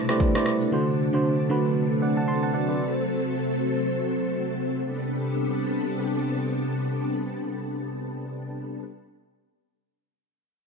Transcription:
Already playing: string machine B2 C3 G3 D4 A4, fm electric piano A3 E4 G4 B4 C5 D5 E5
0.09 fm electric piano A3 E4 G4 B4 C5 D5, cross-stick, shaker
0.20 kick, shaker
0.35 fm electric piano A3 E4 G4 B4 C5 D5, cross-stick, shaker
0.45 cross-stick, shaker
0.61 shaker
0.72 fm electric piano D3 A3 F#4 C5, string machine F#3 A3 A4
1.13 fm electric piano D3 A3 F#4 C5
1.49 fm electric piano D3 A3 F#4 B4
2.02 fm electric piano D5 F#5
2.17 fm electric piano F#5 A5
2.28 fm electric piano A5 C6
2.43 fm electric piano F#5 A5
2.54 fm electric piano D5 F#5
2.69 fm electric piano B4 D5
2.79 string machine C4
4.85 string machine C3 G3 B3 D4 A4

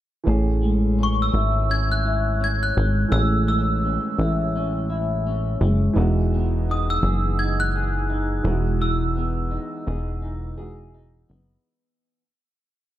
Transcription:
0.24 analog synth bass A1, clean electric guitar A2, upright piano E3 A3 C#4
0.29 upright piano G#4
0.63 clean electric guitar G#3
0.98 clean electric guitar C#4
1.03 glockenspiel C#6
1.22 glockenspiel E6
1.34 analog synth bass G#1, clean electric guitar E4
1.70 clean electric guitar C#4, glockenspiel G#6
1.92 glockenspiel F#6
2.05 clean electric guitar E4
2.41 clean electric guitar C#4, glockenspiel G#6
2.63 glockenspiel F#6
2.77 analog synth bass G#1, clean electric guitar G#3
3.08 analog synth bass A1, upright piano E3 A3 C#4, glockenspiel E6
3.13 clean electric guitar A2, upright piano G#4
3.48 clean electric guitar G#3, glockenspiel E6
3.84 clean electric guitar C#4
4.19 analog synth bass A1, clean electric guitar E4
4.56 clean electric guitar C#4
4.90 clean electric guitar E4
5.27 clean electric guitar C#4
5.61 analog synth bass F#1, clean electric guitar G#3
5.93 analog synth bass E1, upright piano E3 G#3 D#4, clean electric guitar E3
5.99 upright piano F#4
6.34 clean electric guitar B3
6.70 clean electric guitar D#4, glockenspiel D#6
6.90 glockenspiel E6
7.03 analog synth bass F#1, clean electric guitar G#4
7.39 clean electric guitar D#4, glockenspiel G#6
7.60 glockenspiel F#6
7.75 clean electric guitar G#4
8.10 clean electric guitar D#4
8.43 analog synth bass E1, upright piano E3 G#3 D#4, clean electric guitar E3
8.48 upright piano F#4
8.81 clean electric guitar E3, glockenspiel E6
9.17 clean electric guitar B3
9.51 clean electric guitar D#4
9.87 analog synth bass E1, clean electric guitar G#4
10.22 clean electric guitar D#4
10.57 upright piano E3 G#3 D#4 F#4, clean electric guitar G#4
10.94 clean electric guitar D#4
11.29 analog synth bass F#1, clean electric guitar B3

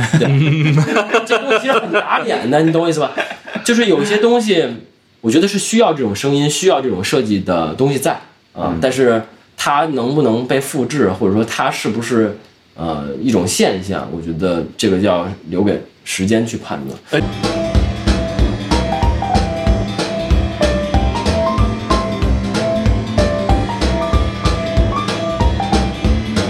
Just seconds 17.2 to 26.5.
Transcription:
Already playing: steel-string acoustic guitar G3, upright piano G5
17.32 clean electric guitar G2 D3, muted upright bass stroke, ride
17.42 upright bass G1, clean electric guitar G2 E3, steel-string acoustic guitar G3 B3 E4, snare, ride
17.63 upright bass B1, clean electric guitar G2 E3, steel-string acoustic guitar B3 E4, ride
17.75 upright bass D2, clean electric guitar G2 E3, steel-string acoustic guitar D3, kick, snare, ride
17.95 clean electric guitar G2 E3, muted upright bass stroke, ride
18.06 upright bass B1, clean electric guitar G2 D3, steel-string acoustic guitar G3 B3 E4, kick, snare, ride
18.26 clean electric guitar G2 D3, steel-string acoustic guitar B3 E4, ride
18.38 upright bass G1, clean electric guitar G2 D3, steel-string acoustic guitar G3, kick, ride
18.59 clean electric guitar G2 D3, muted upright bass stroke, ride
18.70 upright bass B1, clean electric guitar G2 E3, steel-string acoustic guitar G3 B3 E4, upright piano A#5, snare, ride
18.90 clean electric guitar G2 E3, steel-string acoustic guitar B3 E4, upright piano G5, ride
19.02 upright bass D2, clean electric guitar G2 E3, upright piano A#5, kick, ride
19.22 clean electric guitar G2 E3, upright piano G5, muted upright bass stroke, ride
19.29 upright piano F#5
19.34 upright bass E2, clean electric guitar G2 D3, steel-string acoustic guitar G3 B3 E4, upright piano G5, kick, snare, ride
19.55 clean electric guitar G2 D3, muted upright bass stroke, ride
19.66 upright bass G1, clean electric guitar G2 D3, steel-string acoustic guitar G3, kick, ride
19.87 clean electric guitar G2 D3, muted upright bass stroke, ride
19.97 upright bass G1, clean electric guitar G2 E3, steel-string acoustic guitar G3 B3 E4, snare, ride
20.18 upright bass B1, clean electric guitar G2 E3, steel-string acoustic guitar B3 E4, ride
20.30 upright bass D2, clean electric guitar G2 E3, steel-string acoustic guitar A2, kick, ride
20.51 clean electric guitar G2 E3, muted upright bass stroke, ride
20.61 upright bass B1, clean electric guitar G2 D3, steel-string acoustic guitar B2, upright piano D5, snare, ride
20.82 clean electric guitar G2 D3, muted upright bass stroke, ride
20.94 upright bass C2, steel-string acoustic guitar C3, clean electric guitar C3 G3, upright piano G5, kick, ride
21.15 clean electric guitar C3 G3, upright piano A#5, snare, ride
21.25 upright bass E2, clean electric guitar C3 A3, steel-string acoustic guitar E3 A3 C4 E4, snare, ride
21.46 clean electric guitar C3 A3, steel-string acoustic guitar C4 E4, upright piano C6, muted upright bass stroke, ride
21.58 upright bass G2, clean electric guitar C3 A3, upright piano D6, kick, ride
21.79 clean electric guitar C3 A3, muted upright bass stroke, ride
21.89 upright bass A2, clean electric guitar C3 G3, steel-string acoustic guitar E3 A3 C4 E4, upright piano E5 C6, kick, snare, ride
22.10 clean electric guitar C3 G3, steel-string acoustic guitar C4 E4, muted upright bass stroke, ride
22.22 upright bass C2, steel-string acoustic guitar C3, clean electric guitar C3 G3, kick, ride
22.42 clean electric guitar C3 G3, muted upright bass stroke, snare, ride
22.54 upright bass C2, clean electric guitar C3 A3, steel-string acoustic guitar E3 A3 C4 E4, snare, ride
22.74 upright bass E2, clean electric guitar C3 A3, steel-string acoustic guitar C4 E4, ride
22.86 upright bass G2, steel-string acoustic guitar G2, clean electric guitar C3 A3, kick, ride
23.06 clean electric guitar C3 A3, muted upright bass stroke, ride
23.17 upright bass E2, clean electric guitar C3 G3, steel-string acoustic guitar E3 A3 C4 E4, upright piano D5, kick, snare, ride
23.37 clean electric guitar C3 G3, steel-string acoustic guitar C4 E4, muted upright bass stroke, ride
23.49 upright bass G1, clean electric guitar G2 D3, steel-string acoustic guitar G3, upright piano G5, kick, snare, ride
23.69 clean electric guitar G2 D3, upright piano A#5, muted upright bass stroke, ride
23.80 upright bass B1, clean electric guitar G2 E3, steel-string acoustic guitar G3 B3 E4, snare, ride
24.01 clean electric guitar G2 E3, steel-string acoustic guitar B3 E4, upright piano D6, muted upright bass stroke, ride
24.12 upright bass D2, clean electric guitar G2 E3, steel-string acoustic guitar D3, upright piano D6, kick, snare, ride
24.33 clean electric guitar G2 E3, muted upright bass stroke, ride
24.44 upright bass E2, clean electric guitar G2 D3, steel-string acoustic guitar G3 B3 E4, upright piano D6, kick, snare, ride
24.66 clean electric guitar G2 D3, muted upright bass stroke, ride
24.77 upright bass G1, clean electric guitar G2 D3, steel-string acoustic guitar G3, kick, ride
24.92 upright piano C#6
24.96 clean electric guitar G2 D3, upright piano D6, muted upright bass stroke, ride
25.08 upright bass G1, clean electric guitar G2 E3, steel-string acoustic guitar G3 B3 E4, snare, ride
25.29 upright bass B1, clean electric guitar G2 E3, steel-string acoustic guitar B3 E4, ride
25.40 upright bass D2, clean electric guitar G2 E3, steel-string acoustic guitar F3, upright piano A#5, kick, ride
25.60 clean electric guitar G2 E3, upright piano G5, muted upright bass stroke, snare, ride
25.72 upright bass B1, clean electric guitar G2 D3, steel-string acoustic guitar E3, upright piano G5, snare, ride
25.94 clean electric guitar G2 D3, muted upright bass stroke, ride
26.04 upright bass D2, clean electric guitar D3 A3, steel-string acoustic guitar D3, kick, snare, ride
26.25 clean electric guitar D3 A3, muted upright bass stroke, ride
26.36 upright bass F#2, steel-string acoustic guitar D3 A3 B3 F#4, clean electric guitar D3 B3, snare, ride

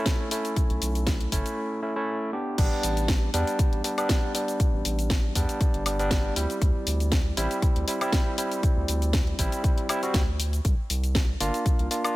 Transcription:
Already playing: tine electric piano A3 C#4 E4
0.06 kick, snare, closed hi-hat, shaker
0.31 tine electric piano A3 C#4 E4, open hi-hat, shaker
0.45 closed hi-hat, shaker
0.56 kick, closed hi-hat, shaker
0.70 analog synth bass B1, closed hi-hat
0.82 analog synth bass B1, open hi-hat, shaker
0.95 closed hi-hat, shaker
1.07 kick, snare, closed hi-hat, shaker
1.21 closed hi-hat
1.32 analog synth bass F#1, tine electric piano A3 C#4 E4, kick, open hi-hat, shaker
1.46 closed hi-hat, shaker
1.83 tine electric piano A3 C#4 E4
1.96 tine electric piano A3 C#4 E4
2.33 tine electric piano B3 D4 G4
2.58 analog synth bass A1, tine electric piano G3 B3 D4, kick, closed hi-hat, crash, shaker
2.83 analog synth bass A1, open hi-hat, shaker
2.97 closed hi-hat, shaker
3.08 kick, snare, closed hi-hat, shaker
3.34 analog synth bass E2, tine electric piano G3 B3 D4, open hi-hat, shaker
3.47 closed hi-hat, shaker
3.59 kick, closed hi-hat, shaker
3.73 analog synth bass A1, closed hi-hat
3.84 tine electric piano G3 B3 D4, open hi-hat, shaker
3.98 tine electric piano G3 B3 D4, closed hi-hat, high woodblock, shaker
4.09 kick, snare, closed hi-hat, shaker
4.35 tine electric piano G3 B3 D4, open hi-hat, shaker
4.48 closed hi-hat, shaker
4.60 kick, closed hi-hat, shaker
4.73 analog synth bass A1
4.85 analog synth bass A1, open hi-hat, shaker
4.99 closed hi-hat, shaker
5.10 kick, snare, closed hi-hat, shaker
5.35 analog synth bass E2, tine electric piano G3 B3 D4, kick, open hi-hat, shaker
5.49 closed hi-hat, shaker
5.61 kick, closed hi-hat, shaker
5.74 analog synth bass G1, closed hi-hat
5.86 tine electric piano G3 B3 D4, open hi-hat, high woodblock, shaker
5.99 tine electric piano G3 B3 D4, closed hi-hat, shaker
6.11 kick, snare, closed hi-hat, shaker
6.36 analog synth bass D2, tine electric piano G3 C4 E4, open hi-hat, shaker
6.50 closed hi-hat, shaker
6.62 analog synth bass D2, kick, closed hi-hat, shaker
6.87 analog synth bass D2, open hi-hat, shaker
7.00 closed hi-hat, shaker
7.12 kick, snare, closed hi-hat, shaker
7.37 analog synth bass A1, tine electric piano G3 C4 E4, open hi-hat, shaker
7.51 closed hi-hat, shaker
7.62 kick, closed hi-hat, shaker
7.76 analog synth bass D2, closed hi-hat
7.88 tine electric piano G3 C4 E4, open hi-hat, shaker
8.01 tine electric piano G3 C4 E4, closed hi-hat, high woodblock, shaker
8.12 kick, snare, closed hi-hat, shaker
8.38 tine electric piano G3 C4 E4, open hi-hat, shaker
8.52 closed hi-hat, shaker
8.63 kick, closed hi-hat, shaker
8.77 analog synth bass D2
8.88 analog synth bass D2, open hi-hat, shaker
9.02 closed hi-hat, shaker
9.13 kick, snare, closed hi-hat, shaker
9.27 closed hi-hat
9.39 analog synth bass A1, tine electric piano G3 C4 E4, kick, open hi-hat, shaker
9.52 closed hi-hat, shaker
9.64 kick, closed hi-hat, shaker
9.78 closed hi-hat
9.89 tine electric piano G3 C4 E4, open hi-hat, high woodblock, shaker
10.03 tine electric piano G3 C4 F#4, closed hi-hat, shaker
10.14 analog synth bass D2, kick, snare, closed hi-hat, shaker
10.40 open hi-hat, shaker
10.53 closed hi-hat, shaker
10.65 analog synth bass C2, kick, closed hi-hat, shaker
10.90 analog synth bass C2, open hi-hat, shaker
11.04 closed hi-hat, shaker
11.15 kick, snare, closed hi-hat, shaker
11.40 analog synth bass G1, tine electric piano A#3 D4 F4, open hi-hat, shaker
11.54 closed hi-hat, shaker
11.66 kick, closed hi-hat, shaker
11.79 analog synth bass C2, closed hi-hat
11.91 tine electric piano A#3 D4 F4, open hi-hat, shaker
12.04 tine electric piano A#3 D4 F4, closed hi-hat, high woodblock, shaker

